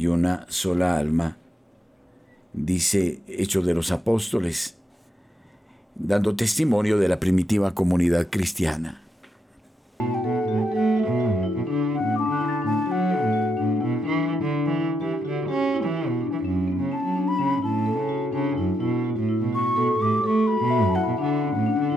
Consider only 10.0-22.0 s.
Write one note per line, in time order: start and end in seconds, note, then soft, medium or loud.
10.00 10.16 F#4 medium
10.00 10.16 A5 medium
10.00 10.59 A5 medium
10.14 10.26 G5 medium
10.24 10.43 B2 medium
10.24 10.40 A4 medium
10.24 10.60 F#5 medium
10.48 10.66 A2 medium
10.48 10.64 G4 medium
10.58 10.73 G5 medium
10.58 10.62 A5 soft
10.72 10.99 A3 medium
10.72 10.87 A4 medium
10.72 11.00 F#5 medium
10.97 11.12 F#4 medium
10.97 11.45 E5 medium
11.08 11.33 B2 medium
11.20 11.35 F#4 medium
11.32 11.50 F#2 medium
11.43 11.59 E4 medium
11.56 11.65 B2 medium
11.67 11.95 D3 medium
11.67 11.82 D4 medium
11.91 12.06 C#4 medium
11.91 12.15 F#5 medium
12.04 12.22 A2 medium
12.15 12.30 D4 medium
12.15 12.99 D6 medium
12.19 12.62 A5 loud
12.28 12.46 D3 medium
12.28 13.13 F#6 soft
12.38 12.54 E4 medium
12.48 13.27 A6 medium
12.62 12.82 A2 medium
12.62 12.77 D4 medium
12.66 12.93 A5 medium
12.86 13.25 F#3 medium
12.86 13.01 F#4 medium
12.91 13.84 F#5 medium
13.10 13.25 A4 medium
13.23 13.50 A2 medium
13.33 13.49 F#4 medium
13.57 13.77 A2 medium
13.57 13.73 D4 medium
13.81 14.01 B2 medium
13.81 13.96 E4 medium
14.05 14.33 E3 medium
14.05 14.20 D4 medium
14.29 14.45 E4 medium
14.41 14.51 D3 medium
14.53 14.68 D4 medium
14.66 14.84 E3 medium
14.77 14.92 E4 medium
15.01 15.19 E3 medium
15.01 15.16 G4 medium
15.25 15.43 D3 medium
15.25 15.40 F#4 medium
15.48 15.76 C#4 loud
15.48 15.64 G4 medium
15.73 15.88 E4 medium
15.85 16.09 E3 medium
15.97 16.12 E4 medium
16.08 16.26 B2 medium
16.21 16.36 D4 medium
16.32 16.41 E3 medium
16.44 16.71 F#2 medium
16.44 16.60 C#4 medium
16.68 16.83 B3 medium
16.80 16.98 C#3 medium
16.91 17.07 C#4 medium
16.91 17.30 A5 medium
17.03 17.21 F#3 medium
17.16 17.31 D4 medium
17.28 17.63 B5 loud
17.39 17.57 C#3 medium
17.39 17.54 C#4 medium
17.63 18.00 A2 medium
17.63 17.78 E4 medium
17.63 18.31 A5 medium
17.86 18.01 A4 medium
17.98 18.26 C#3 medium
18.09 18.25 F#4 medium
18.33 18.52 C#3 medium
18.33 18.48 D4 medium
18.33 19.02 A5 soft
18.57 18.76 F#2 medium
18.57 18.72 E4 medium
18.80 19.09 B2 medium
18.80 18.96 E4 medium
19.04 19.20 F#4 medium
19.17 19.26 A2 medium
19.29 19.44 E4 medium
19.41 19.59 B2 medium
19.53 19.68 F#4 medium
19.53 20.03 C#6 medium
19.76 19.95 B2 medium
19.76 19.92 A4 medium
19.99 20.18 A2 medium
19.99 20.16 G4 medium
19.99 20.28 D6 medium
20.24 20.52 A3 medium
20.24 20.39 A4 medium
20.24 20.48 C#6 medium
20.47 20.63 F#4 medium
20.47 20.97 B5 loud
20.61 20.86 B2 medium
20.70 20.87 F#4 medium
20.70 21.39 E5 medium
20.84 21.02 F#2 medium
20.89 21.54 A5 soft
20.95 21.10 E4 medium
20.95 21.19 F#5 medium
21.03 21.67 B5 soft
21.08 21.17 B2 medium
21.18 21.47 D3 medium
21.18 21.34 D4 medium
21.18 21.96 F#5 medium
21.42 21.58 C#4 medium
21.56 21.74 A2 medium
21.66 21.82 D4 medium
21.79 21.96 D3 medium
21.90 21.96 E4 medium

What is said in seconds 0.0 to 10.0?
una sola alma. Dice Hecho de los Apóstoles, dando testimonio de la primitiva comunidad cristiana.